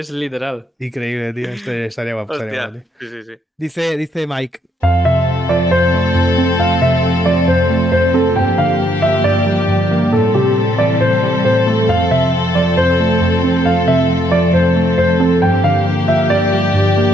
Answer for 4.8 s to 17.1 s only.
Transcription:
<<
  \new Staff \with { instrumentName = "Grand piano" } { \time 4/4 \key f \major \tempo 4 = 136 f''8 e''8 r8 d''8 c''2 | f''8 e''8 r8 d''8 c''4 c''8 a'8 | g''8 f''8 r8 e''8 d''2 | a'8 g'8 r8 d''8 c''4 c''8 a'8 |
f''8 e''8 r8 d''8 c''2 | f''8 e''8 r8 d''8 c''4 c''8 a'8 | g''8 f''8 r8 e''8 d''2 | }
  \new Staff \with { instrumentName = "String section" } { \time 4/4 \key f \major << { <c' a'>1~ | <c' a'>1 | <bes g'>1 | <c' a'>1~ |
<c' a'>1~ | <c' a'>1 | <bes g'>1 | } \\ { f1~ | f1~ | f1 | g1 |
f1~ | f1~ | f1 | } >> }
  \new Staff \with { instrumentName = "Synth keys" } { \clef bass \time 4/4 \key f \major f,8 c4 f8 f,8 a8 f,8 c'8 | f,8 c4 f8 f,8 a8 f,8 c'8 | g,8 d4 f8 g,8 g8 g,8 bes8 | a,8 c4 e8 a,8 g8 a,8 a8 |
f,8 c4 f8 f,8 a8 f,8 c'8 | f,8 c4 f8 f,8 a8 f,8 c'8 | g,8 d4 f8 g,8 g8 g,8 bes8 | }
>>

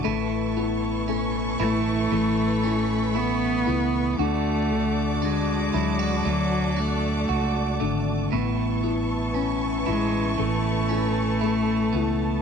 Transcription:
<<
  \new Staff \with { instrumentName = "String section" } { \time 4/4 \key a \major \tempo 4 = 58 << { <e' b' cis'''>1 | <fis' d'' d'''>1 | <e' b' cis'''>1 | } \\ { a''2 b''2 | a''1 | a''1 | } >> }
  \new Staff \with { instrumentName = "Clean electric guitar" } { \time 4/4 \key a \major <a, e'>8 b8 cis'8 e'8 e8 cis'8 e'8 b8 | fis'4 d'8 e'16 fis'16 a8 d'8 fis'8 a8 | <a, e'>8 b8 cis'8 e'8 e8 cis'8 e'8 b8 | }
  \new Staff \with { instrumentName = "Felt piano" } { \time 4/4 \key a \major a8 e'8 a8 e'8 a8 e'8 a8 e'8 | d'8 d8 d8 fis2 d8 | b8 e'8 cis'8 e'8 a8 e'8 a8 e'8 | }
  \new Staff \with { instrumentName = "Cello" } { \time 4/4 \key a \major r4. a4. b4 | a4 gis4 fis8 a4 r8 | r4. gis8 a2 | }
  \new Staff \with { instrumentName = "Fretless electric bass" } { \clef bass \time 4/4 \key a \major a,,4. a,,8 a,,4. cis,8 | d,4. d,8 d,4 cis,8 gis,,8 | a,,4. a,,8 a,,4. cis,8 | }
>>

